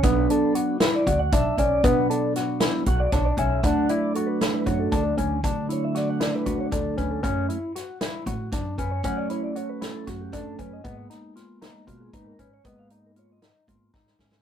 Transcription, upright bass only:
\new Staff \with { instrumentName = "Upright bass" } { \clef bass \time 7/8 \key b \minor \tempo 4 = 116 b,,8 r4. d,8 b,,8 b,,8 | b,2 b,,8 b,,8 b,,8 | d,8 r4. fis,8 d,8 d,8 | d2 d,8 d,8 d,8 |
fis,8 r4. a,8 fis,8 fis,8 | fis2 fis,8 fis,8 fis,8 | gis,8 r4. b,8 gis,8 gis,8 | gis,2 gis,8 gis,8 gis,8 | }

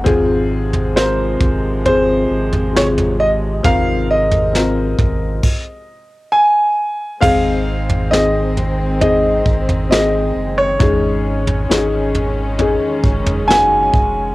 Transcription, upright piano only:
<<
  \new Staff \with { instrumentName = "Upright piano" } { \time 4/4 \key aes \mixolydian \tempo 4 = 67 << { <des'' ges''>16 r2. r8. | r1 | r1 | r1 | } \\ { <c' f' aes'>4 <c' f' bes'>4 <c' f' aes'>4 <c f' aes'>4 | <c' f' bes'>4 <c' f' bes'>4 r2 | <c' ees' aes'>4 <c' ees' aes'>4 <c' ees' aes'>4 <c' ees' aes'>4 | <des' ees' aes'>4 <des' ees' aes'>4 <des' ees' aes'>4 <des' ees' ges'>4 | } >> }
  \new Staff \with { instrumentName = "Upright piano" } { \clef bass \time 4/4 \key aes \mixolydian aes,4. r2 r8 | aes,4. r2 r8 | aes,4. r2 r8 | aes,4. r2 r8 | }
>>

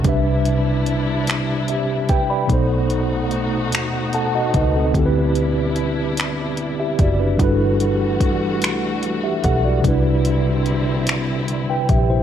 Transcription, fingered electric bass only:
\new Staff \with { instrumentName = "Fingered electric bass" } { \clef bass \time 6/8 \key c \lydian \tempo 4. = 49 c,2~ c,8 r8 | b,,4. dis,4 cis,8 | d,2~ d,8 fis,,8 | g,,4. b,,4 b,,8 |
c,2~ c,8 bes,,8 | }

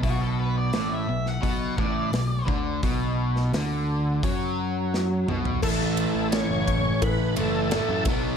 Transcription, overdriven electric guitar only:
\new Staff \with { instrumentName = "Overdriven electric guitar" } { \clef bass \time 4/4 \key a \mixolydian \tempo 4 = 86 b,4 a,8 b,8 b,8 a,8 b,8 d8 | b,4 d4 fis4. b,8 | <a, e a>2~ <a, e a>8 <a, e a>8 <a, e a>8 <b, fis b>8 | }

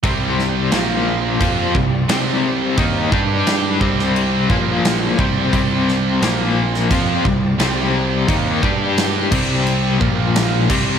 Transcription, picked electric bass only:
\new Staff \with { instrumentName = "Picked electric bass" } { \clef bass \time 4/4 \key c \minor \tempo 4 = 87 c,4 bes,,4 f,8 c,8 c,4 | ees,8 g,4 c,4 bes,,4 c,8 | c,4 bes,,4 f,8 c,8 c,4 | ees,8 g,4 c,4 bes,,4 c,8 | }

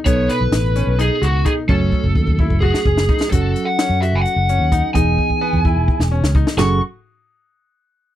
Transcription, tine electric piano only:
\new Staff \with { instrumentName = "Tine electric piano" } { \time 7/8 \key fis \dorian \tempo 4 = 129 <b, b dis' a'>2.~ <b, b dis' a'>8 | <fis a cis' fis'>2.~ <fis a cis' fis'>8 | <fis cis' fis' a'>2.~ <fis cis' fis' a'>8 | <e b dis' gis'>2.~ <e b dis' gis'>8 |
<fis cis' gis' a'>8 r2. | }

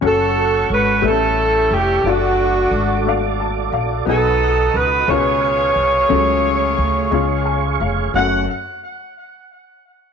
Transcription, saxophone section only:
\new Staff \with { instrumentName = "Saxophone section" } { \time 6/8 \key fis \minor \tempo 4. = 59 << { a'4 b'8 a'4 g'8 | fis'2 r4 | a'4 b'8 cis''4.~ | cis''2~ cis''8 r8 |
fis''8 r2 r8 | } \\ { <cis' fis'>4. <cis' e'>4. | <a d'>2 r4 | <dis' fis'>4. <eis' gis'>4.~ | <eis' gis'>2~ <eis' gis'>8 r8 |
r2. | } >> }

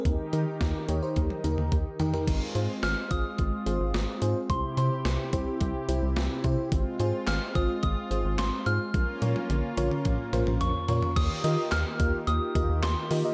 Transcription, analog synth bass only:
\new Staff \with { instrumentName = "Analog synth bass" } { \clef bass \time 4/4 \key aes \major \tempo 4 = 108 ees,16 r16 ees16 r16 ees,16 r16 ees,16 r16 ees,16 r16 ees,16 ees,16 ees,16 r16 ees16 r16 | aes,,16 r16 aes,16 r16 aes,,16 r16 aes,,16 r16 aes,,16 r16 aes,,16 aes,,16 aes,,16 r16 aes,16 r16 | c,16 r16 c16 r16 c,16 r16 c,16 r16 c,16 r16 c,16 c,16 c,16 r16 c16 r16 | aes,,16 r16 aes,16 r16 aes,,16 r16 aes,,16 r16 aes,,16 r16 aes,,16 aes,,16 aes,,16 r16 aes,16 r16 |
bes,,16 r16 bes,16 r16 bes,,16 r16 bes,,16 r16 bes,,16 r16 bes,,16 bes,,16 bes,,16 r16 bes,16 r16 | ees,16 r16 ees16 r16 ees,16 r16 ees,16 r16 ees,16 r16 ees,16 ees,16 ees,16 r16 ees16 r16 | }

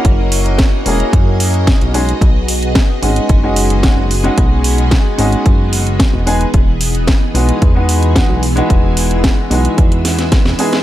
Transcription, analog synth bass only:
\new Staff \with { instrumentName = "Analog synth bass" } { \clef bass \time 4/4 \key e \lydian \tempo 4 = 111 fis,,4 r8 e,,16 r16 fis,4 r16 b,,8 r16 | b,,4 r8 gis,,16 r16 fis,,4 r16 fis,,8 r16 | b,,4 r8 gis,,16 r16 fis,,4 r16 e,,8 r16 | e,,4 r8 b,,16 r16 e,4 r16 b,,8 r16 |
e,,4 r8 b,,16 r16 e,4 r16 e,,16 r8 | }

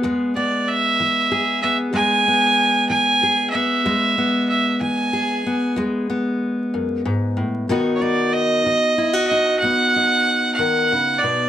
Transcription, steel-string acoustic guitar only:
\new Staff \with { instrumentName = "Steel-string acoustic guitar" } { \clef bass \time 12/8 \key e \major \tempo 4. = 62 << { <gis b>8 b4. gis'8 b8 gis8 b4. gis'8 b8 | gis8 b4. gis'8 b8 gis8 b2~ b8 | <dis b dis' fis'>8 dis'4. e'16 fis'16 dis'8 b8 dis'2~ dis'8 | } \\ { e,4 r8 e4 r8 e,4 r8 e4 r8 | e,4 r8 e4 r8 e,4 r8 fis,8 gis,8 a,8 | b,4 r8 dis4 r8 b,4 r8 dis8 cis8 b,8 | } >> }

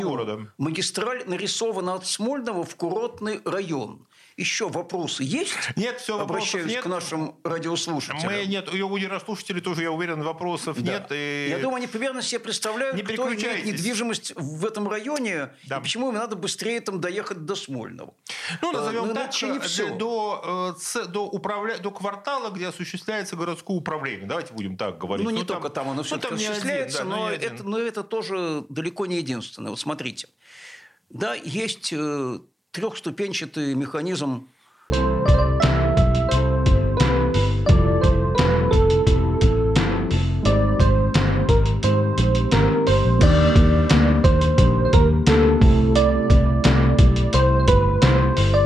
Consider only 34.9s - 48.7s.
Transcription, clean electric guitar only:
\new Staff \with { instrumentName = "Clean electric guitar" } { \time 4/4 \key c \major \tempo 4 = 87 <c e g c' e' a'>8 <g c' e' a'>8 <c e g c' e' a'>8 <g c' e' a'>8 <g c' e' a'>8 <g c' e' a'>8 <c e g c' e' a'>8 <g c' e' a'>8 | <f g c' e' a'>8 <c' e' a'>8 <f g c' e' a'>8 <c' e'>8 <g c' e' a'>8 <c' e' a'>8 <f g c' e' a'>8 <c' e' a'>8 | <aes, ees g c' ees'>8 <g c' ees'>8 <ees g c' ees'>8 <g c'>8 <ees g c' ees'>8 <g c' ees'>8 <aes, ees g c' ees'>8 <g c' ees'>8 | <ees g bes d'>8 <g bes d'>8 <g bes d'>8 <g bes d'>8 <ees g bes d'>8 <g bes d'>8 <g bes d'>8 <g a e'>8 |
<c g a e'>8 <g a e'>8 <c g a e'>8 <g a e'>8 <c g a e'>8 <g a e'>8 <c g a e'>8 <g a e'>8 | }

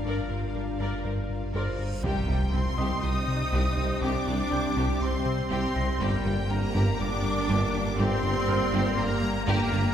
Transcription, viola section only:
\new Staff \with { instrumentName = "Viola section" } { \time 4/4 \key c \minor \tempo 4 = 121 bes'8 bes'8 bes'8 bes'8 bes'8 r8 bes'8 r8 | g4 c'4 ees'2 | d'2 c'4 c'4 | g4 bes4 d'2 |
c'2 bes4 bes4 | }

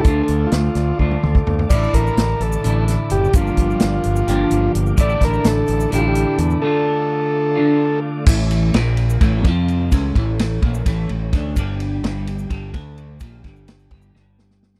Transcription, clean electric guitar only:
\new Staff \with { instrumentName = "Clean electric guitar" } { \clef bass \time 7/8 \tempo 4 = 128 <d a d' f'>2 <d a d' f'>4. | <a, d a d' e'>2 <a, d a d' e'>4. | <g, d f bes d' g'>2 <g, d f bes d' g'>4. | <a, d a d' e'>2 <a, d a d' e'>4. |
<d a d' f'>2 <d a d' f'>4. | <a, e a>4 <bes, f bes>4 <a, e a>8 <f c' f'>4 | <cis gis cis'>8 <a, e a>4 <bes, f bes>8 <a, e a>8 <a, e>8 <d a d'>8 | <g, d g>4 <g, d g>4 <g, d g>8 <d a d'>4 |
<bes, f bes>8 <g, d g>4 <g, d g>8 <g, d g>4. | }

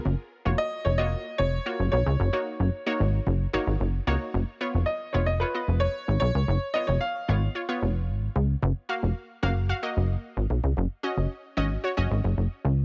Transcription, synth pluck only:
\new Staff \with { instrumentName = "Synth pluck" } { \time 4/4 \key cis \mixolydian \tempo 4 = 112 r8. <ais eis' fis' cis''>8 r8 <ais eis' fis' cis''>8 r8. <ais eis' fis' cis''>8 r8 | r16 <ais dis' fis' cis''>8 r8 <ais dis' fis' cis''>8 r8. <ais dis' fis' cis''>8 r8 <ais dis' fis' cis''>8 | r8 <b eis' cis''>8 r8 <b eis' cis''>16 r16 <eis' cis''>16 <b eis' dis''>4 r8. | r8 <b eis' cis''>8 r8 <b eis' cis''>16 r16 <eis' cis''>16 <b eis' cis''>4 r8. |
r8 <ais fis' eis''>8 r8 <ais fis' eis''>16 r16 <fis' eis''>16 <ais fis' dis''>4 r8. | r8 <cis' fis' dis''>8 r8 <cis' fis' dis''>16 r16 <fis' cis''>16 <cis' fis' dis''>4 r8. | }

